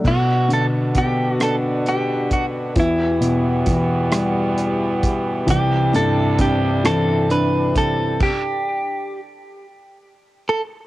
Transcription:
<<
  \new Staff \with { instrumentName = "Clean electric guitar" } { \time 6/8 \key c \lydian \tempo 4. = 44 fis'8 a'8 g'8 a'8 g'8 fis'8 | e'4 r2 | g'8 a'8 g'8 a'8 b'8 a'8 | g'4 r4. a'8 | }
  \new Staff \with { instrumentName = "French horn section" } { \time 6/8 \key c \lydian << { fis'2. | g'2.~ | g'2. | r2. | } \\ { <b, d d' b'>2. | <e, e b fis'>2. | <c, c d' e'>2. | r2. | } >> }
  \new Staff \with { instrumentName = "Steel-string acoustic guitar" } { \time 6/8 \key c \lydian r2. | r2. | e8 c'8 d'8 c'8 d'8 c'8 | r2. | }
  \new Staff \with { instrumentName = "Felt piano" } { \clef bass \time 6/8 \key c \lydian b,8 d8 b8 d'4. | e,8 b,8 e8 g4. | c,8 g,8 c8 e4. | r2. | }
  \new DrumStaff \with { instrumentName = "Drums" } \drummode { \time 6/8 <cymc bd>8 hh8 <hh bd>8 <hh ss>8 hh8 <hh bd>8 | <hh bd>8 hh8 <hh bd>8 <hh ss>8 hh8 <hh bd>8 | <hh bd>8 hh8 <hh bd>8 <hh ss>8 hh8 <hh bd>8 | <cymc bd>4. r4. | }
>>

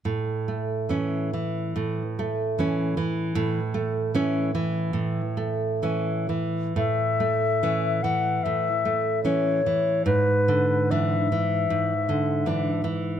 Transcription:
<<
  \new Staff \with { instrumentName = "Flute" } { \time 4/4 \key a \major \tempo 4 = 74 r1 | r1 | e''4. fis''8 e''4 cis''4 | b'4 e''2~ e''8 r8 | }
  \new Staff \with { instrumentName = "Nylon-string guitar" } { \clef bass \time 4/4 \key a \major a,8 a8 <e cis'>8 e8 a,8 a8 <e cis'>8 e8 | a,8 a8 <e cis'>8 e8 a,8 a8 <e cis'>8 e8 | a,8 a8 <e cis'>8 e8 a,8 a8 <e cis'>8 e8 | gis,8 d8 <e d'>8 e8 gis,8 d8 <e d'>8 e8 | }
>>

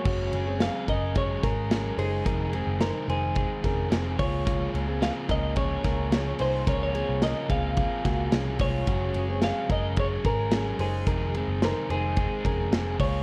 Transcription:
<<
  \new Staff \with { instrumentName = "Clean electric guitar" } { \time 4/4 \key ges \lydian \tempo 4 = 109 des''4 f''8 ees''8 des''8 bes'4 aes'8~ | aes'4 bes'8 aes'2 des''8~ | des''8 r8 f''8 ees''8 des''4. c''8 | des''16 des''8. ees''8 f''2 des''8~ |
des''4 f''8 ees''8 des''8 bes'4 aes'8~ | aes'4 bes'8 aes'2 des''8 | }
  \new Staff \with { instrumentName = "Clean electric guitar" } { \time 4/4 \key ges \lydian <des' ges'>8. <c' aes'>8. <des' bes'>8 <des' aes'>8 <des' bes'>8 <des' aes'>8 <ees' c''>8 | <ees' bes'>8 <c' aes'>8 <ees' c''>8 <ees' c''>4 <des' bes'>8 <c' aes'>8 <aes f'>8 | <aes f'>8. <c' aes'>8. <des' bes'>8 <des' aes'>8 <des' bes'>8 <des' aes'>8 <ees' c''>8 | <des' bes'>8 <c' aes'>8 <des' bes'>8 <c' aes'>4 <bes ges'>8 <des' aes'>8 <aes f'>8 |
<des' ges'>8. <c' aes'>8. <des' bes'>8 <des' aes'>8 <des' bes'>8 <des' aes'>8 <ees' c''>8 | <ees' bes'>8 <c' aes'>8 <ees' c''>8 <ees' c''>4 <des' bes'>8 <c' aes'>8 <aes f'>8 | }
  \new Staff \with { instrumentName = "Overdriven electric guitar" } { \time 4/4 \key ges \lydian <ges aes des' aes'>8 <aes des' aes'>8 <ges aes des' aes'>8 <aes des' aes'>8 <ges aes des' aes'>8 <aes des' aes'>8 <ges aes des' aes'>8 <aes des' aes'>8 | <f, c ees aes c' aes'>8 <ees aes c' aes'>8 <f, c ees aes c' aes'>8 <ees aes c' aes'>8 <ees aes c' aes'>8 <ees aes c' aes'>8 <f, c ees aes c' aes'>8 <bes f' aes'>8 | <des f bes f' aes'>8 <bes f' aes'>8 <des f bes f' aes'>8 <bes f' aes'>8 <f bes f' aes'>8 <bes f' aes'>8 <des f bes f' aes'>8 <bes f' aes'>8 | <des f bes f' aes'>8 <bes f' aes'>8 <des f bes f' aes'>8 <bes f' aes'>8 <f bes f' aes'>8 <bes f' aes'>8 <des f bes f' aes'>8 <bes f' aes'>8 |
<ges aes des' aes'>8 <aes des' aes'>8 <ges aes des' aes'>8 <aes des' aes'>8 <ges aes des' aes'>8 <aes des' aes'>8 <ges aes des' aes'>8 <aes des' aes'>8 | <f, c ees aes c' aes'>8 <ees aes c' aes'>8 <f, c ees aes c' aes'>8 <ees aes c' aes'>8 <ees aes c' aes'>8 <ees aes c' aes'>8 <f, c ees aes c' aes'>8 <bes f' aes'>8 | }
  \new Staff \with { instrumentName = "Picked electric bass" } { \clef bass \time 4/4 \key ges \lydian ges,,8 ges,,8. r16 ges,,4 aes,,4 ges,,8 | f,,8. ges,,8 r16 f,,8. r16 f,,8 f,,8 des,8~ | des,8 des,8. r16 des,4 des,4 c,8 | des,8. c,8 r16 des,8. r16 des,8 c,8 c,8 |
ges,,8 ges,,8. r16 ges,,4 aes,,4 ges,,8 | f,,8. ges,,8 r16 f,,8. r16 f,,8 f,,8 des,8 | }
  \new DrumStaff \with { instrumentName = "Drums" } \drummode { \time 4/4 <cymc bd>8 cymr8 <cymr sn>8 <bd cymr>8 <bd cymr>8 <bd cymr sn>8 <cymr sn>8 <hho cymr>8 | <hhp bd cymr>8 cymr8 <cymr sn>8 cymr8 <bd cymr>8 <bd cymr sn>8 <cymr sn>8 <hho bd cymr>8 | <hhp bd cymr>8 cymr8 <cymr sn>8 <bd cymr>8 <bd cymr>8 <bd cymr sn>8 <cymr sn>8 <hho cymr>8 | <hhp bd cymr>8 cymr8 <cymr sn>8 <bd cymr>8 <bd cymr>8 <bd cymr sn>8 <cymr sn>8 <hho bd cymr>8 |
<hhp bd cymr>8 cymr8 <cymr sn>8 <bd cymr>8 <bd cymr>8 <bd cymr>8 <cymr sn>8 <hho cymr>8 | <hhp bd cymr>8 cymr8 <cymr sn>8 cymr8 <bd cymr>8 <bd cymr>8 <cymr sn>8 <hho bd cymr>8 | }
>>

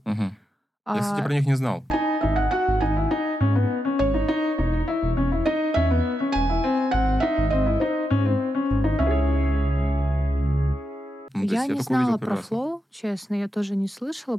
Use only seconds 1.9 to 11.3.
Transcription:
<<
  \new Staff \with { instrumentName = "Felt piano" } { \time 4/4 \key cis \minor \tempo 4 = 102 gis''8 e''16 fis''16 fis''8 gis''4 r4 cis''8~ | cis''2 dis''8 e''4 gis''8~ | gis''8 fis''8 e''8 dis''8 bis'4. r8 | e''1 | }
  \new Staff \with { instrumentName = "Upright piano" } { \time 4/4 \key cis \minor dis'8 dis'8 fis'8 dis'16 e'16 dis'8 cis'16 b8 cis'8 dis'16 | dis'8 dis'8 e'8 cis'16 e'16 dis'8 cis'16 b8 cis'8 e'16 | bis8 bis8 dis'8 bis16 e'16 dis'8 cis'16 bis8 cis'8 dis'16 | <cis' e' gis' cis''>1 | }
  \new Staff \with { instrumentName = "Detuned saw bass" } { \clef bass \time 4/4 \key cis \minor r8 gis,,8 r16 gis,,16 gis,,8 r8 gis,8 r8 gis,,8 | r8 e,,8 r16 e,,16 e,,8 r8 e,8 r8 e,,8 | r8 gis,,8 r16 gis,,16 gis,,8 r8 gis,8 r8 gis,,8 | cis,2. r4 | }
>>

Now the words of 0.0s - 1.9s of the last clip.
Угу. Я, кстати, про них не знал.